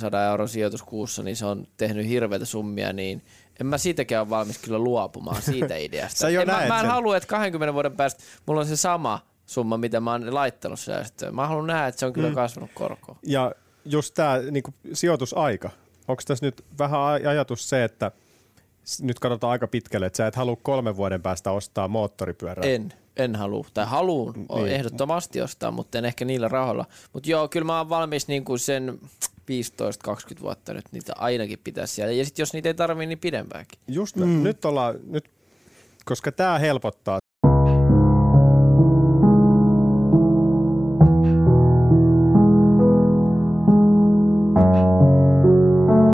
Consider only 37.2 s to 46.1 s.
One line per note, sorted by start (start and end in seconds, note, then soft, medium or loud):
37.43 40.97 C#2 soft
37.89 39.64 G#2 soft
38.34 40.08 C#3 soft
38.78 40.11 E3 soft
39.23 40.97 G#3 soft
40.12 40.99 E3 soft
41.01 44.51 E2 soft
41.46 43.20 B2 soft
41.91 43.64 E3 soft
42.35 43.66 G#3 soft
42.79 44.52 B3 soft
43.68 44.53 G#3 soft
44.56 46.13 F#2 soft
45.00 46.13 C#3 soft
45.44 46.13 F#3 soft
45.88 46.13 A3 soft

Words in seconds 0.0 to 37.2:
sadan euron sijoitus kuussa, niin se on tehnyt hirveitä summia, niin en mä siitäkään ole valmis kyllä luopumaan siitä ideasta. Sä jo en, mä, näet mä en halua, että 20 vuoden päästä mulla on se sama summa, mitä mä oon laittanut säästöön. Mä haluan nähdä, että se on kyllä mm. kasvanut korkoa. ja just tämä niinku, sijoitusaika. Onko tässä nyt vähän aj- ajatus se, että nyt katsotaan aika pitkälle, että sä et halua kolmen vuoden päästä ostaa moottoripyörää. En, en halua, tai haluun niin. Niin. ehdottomasti ostaa, mutta en ehkä niillä rahoilla. Mutta joo, kyllä mä oon valmis niin kuin sen 15-20 vuotta nyt niitä ainakin pitäisi siellä. Ja sitten jos niitä ei tarvii, niin pidempäänkin. Just mm. nyt ollaan, nyt, koska tämä helpottaa